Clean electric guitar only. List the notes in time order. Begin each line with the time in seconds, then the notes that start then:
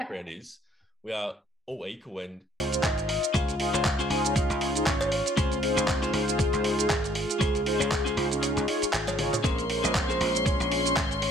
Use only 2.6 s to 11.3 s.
3.08 muted clean electric guitar stroke
3.34 C#4 F4 G#4 C5
3.73 C#4 F4 G#4 C5
3.99 C#4 F4 G#4 C5
4.10 G#5
4.35 F5, muted clean electric guitar stroke
4.49 muted clean electric guitar stroke
4.86 C#5
5.11 muted clean electric guitar stroke
5.36 C#4 F4 G#4 C5
5.76 C#4 F4 G#4 C5
6.02 C#4 F4 G#4 C5
6.38 muted clean electric guitar stroke
6.52 muted clean electric guitar stroke
7.15 muted clean electric guitar stroke
7.40 C#4 F4 G#4 C5
7.79 C#4 F4 G#4 C5
8.05 C#4 F4 G#4 C5
8.42 muted clean electric guitar stroke
8.56 muted clean electric guitar stroke
9.18 muted clean electric guitar stroke
9.43 C#4 G#4 A#4 C5
9.83 C#4 G#4 A#4 D#5
10.08 C#4 G#4 A#4 C5
10.45 muted clean electric guitar stroke
10.60 muted clean electric guitar stroke
11.22 muted clean electric guitar stroke